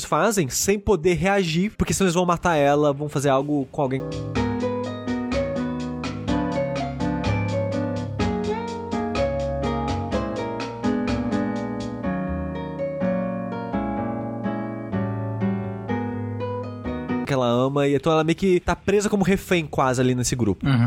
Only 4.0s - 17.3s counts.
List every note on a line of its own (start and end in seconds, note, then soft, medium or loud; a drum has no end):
4.00 4.33 D#3 medium
4.00 4.31 C#4 medium
4.00 4.31 G4 medium
4.00 4.32 B4 medium
4.11 4.34 A1 medium
4.11 kick soft
4.11 closed hi-hat soft
4.35 4.46 G#1 medium
4.35 5.29 G#3 soft
4.35 5.04 B3 medium
4.35 5.04 F#4 medium
4.35 5.04 A#4 medium
4.35 4.61 A#4 medium
4.35 kick medium
4.35 cross-stick medium
4.35 closed hi-hat medium
4.59 5.27 G#1 medium
4.59 4.85 B4 medium
4.59 closed hi-hat soft
4.84 5.34 D#5 medium
4.84 closed hi-hat soft
5.07 5.51 B3 medium
5.07 5.51 F#4 medium
5.07 5.52 A#4 medium
5.07 kick soft
5.07 closed hi-hat soft
5.31 6.00 D#2 medium
5.31 6.25 D#3 medium
5.31 5.57 C#5 medium
5.31 kick medium
5.31 cross-stick medium
5.31 closed hi-hat medium
5.55 6.24 B3 medium
5.55 6.24 F#4 medium
5.55 6.02 B4 medium
5.55 closed hi-hat soft
5.80 closed hi-hat soft
6.03 6.26 G#1 medium
6.03 kick soft
6.03 cross-stick medium
6.03 closed hi-hat soft
6.27 6.39 C#2 medium
6.27 7.21 C#3 medium
6.27 6.75 F3 medium
6.27 6.76 B3 medium
6.27 6.76 D4 medium
6.27 6.54 B4 medium
6.27 kick medium
6.27 closed hi-hat medium
6.51 7.19 C#2 medium
6.51 closed hi-hat soft
6.55 6.78 C#5 medium
6.76 cross-stick medium
6.76 closed hi-hat soft
6.80 7.23 F5 medium
7.00 7.68 F3 medium
7.00 7.68 B3 medium
7.00 7.68 D4 medium
7.00 kick soft
7.00 closed hi-hat soft
7.23 7.92 G#1 medium
7.23 8.17 G#2 medium
7.23 kick medium
7.23 cross-stick medium
7.23 closed hi-hat medium
7.28 7.51 D5 loud
7.48 closed hi-hat soft
7.52 7.95 C#5 medium
7.71 8.02 F3 medium
7.71 8.03 B3 medium
7.71 8.03 D4 medium
7.71 closed hi-hat soft
7.96 8.18 C#2 medium
7.96 kick soft
7.96 closed hi-hat soft
8.19 8.31 F#2 medium
8.19 9.13 F#3 medium
8.19 8.87 A#3 medium
8.19 8.88 D#4 medium
8.19 8.88 G#4 medium
8.19 kick medium
8.19 cross-stick medium
8.19 closed hi-hat medium
8.24 8.46 G#4 medium
8.43 9.12 F#2 medium
8.43 9.01 A#4 loud
8.43 closed hi-hat soft
8.68 closed hi-hat soft
8.91 9.60 A#3 medium
8.91 9.60 D#4 medium
8.91 9.60 G#4 medium
8.91 kick soft
8.91 closed hi-hat soft
9.01 9.18 G#4 loud
9.15 9.84 C#2 medium
9.15 10.09 C#3 medium
9.15 9.62 C#5 loud
9.15 kick medium
9.15 cross-stick medium
9.15 closed hi-hat medium
9.39 closed hi-hat soft
9.62 10.07 A#3 medium
9.62 10.07 D#4 medium
9.62 10.08 G#4 medium
9.62 10.10 A#4 medium
9.62 closed hi-hat soft
9.88 10.10 F#2 medium
9.88 kick soft
9.88 cross-stick medium
9.88 closed hi-hat soft
10.11 10.23 A#1 medium
10.11 11.05 A#2 medium
10.11 10.59 G#3 soft
10.11 10.59 C#4 soft
10.11 10.60 E4 medium
10.11 10.35 C5 medium
10.11 kick medium
10.11 closed hi-hat medium
10.35 11.03 A#1 medium
10.35 10.86 A#4 medium
10.35 closed hi-hat soft
10.60 cross-stick medium
10.60 closed hi-hat soft
10.83 11.28 G#3 medium
10.83 11.28 B3 medium
10.83 11.28 D4 medium
10.83 11.77 G#4 medium
10.83 kick soft
10.83 closed hi-hat soft
11.07 11.76 A#1 medium
11.07 12.01 A#2 medium
11.07 kick medium
11.07 cross-stick medium
11.07 closed hi-hat medium
11.31 12.00 G#3 medium
11.31 12.00 B3 medium
11.31 12.00 D4 medium
11.31 closed hi-hat soft
11.56 closed hi-hat soft
11.79 12.02 A#1 medium
11.79 kick soft
11.79 closed hi-hat soft
12.03 12.26 D#2 medium
12.03 12.97 D#3 soft
12.03 12.96 F#3 medium
12.03 12.96 C#4 medium
12.03 12.96 F4 medium
12.27 12.96 D#2 medium
12.55 12.77 A#4 medium
12.79 13.01 C#5 medium
13.00 13.68 A#1 medium
13.00 13.94 A#2 medium
13.00 13.68 F#3 medium
13.00 13.69 C#4 medium
13.00 13.69 F4 medium
13.04 13.47 C#5 medium
13.52 13.73 A#4 medium
13.72 13.94 B1 medium
13.72 14.40 G#3 medium
13.72 14.41 C#4 medium
13.72 14.41 E4 medium
13.96 14.19 A#1 medium
13.96 14.90 A#2 medium
14.21 14.88 A#1 medium
14.44 14.88 G#3 medium
14.44 14.89 C#4 medium
14.44 14.89 E4 medium
14.92 15.60 A1 medium
14.92 15.86 A2 medium
14.92 15.36 G3 soft
14.92 15.37 C#4 medium
14.92 15.37 F#4 medium
15.41 15.85 G3 medium
15.41 15.84 C#4 soft
15.41 15.85 F#4 medium
15.64 15.86 A1 medium
15.88 16.10 G#1 medium
15.88 16.82 G#3 medium
15.88 16.80 B3 medium
15.88 16.81 F#4 soft
15.88 16.80 A#4 medium
16.12 16.80 G#1 medium
16.40 16.61 B4 medium
16.63 16.85 D#5 medium
16.84 17.25 D#2 medium
16.84 17.25 D#3 soft
16.84 17.05 B3 soft
16.84 17.05 F#4 medium
16.84 17.05 A#4 medium
16.84 17.25 D#5 medium
17.08 17.25 B3 medium
17.08 17.25 F#4 medium
17.08 17.25 A#4 medium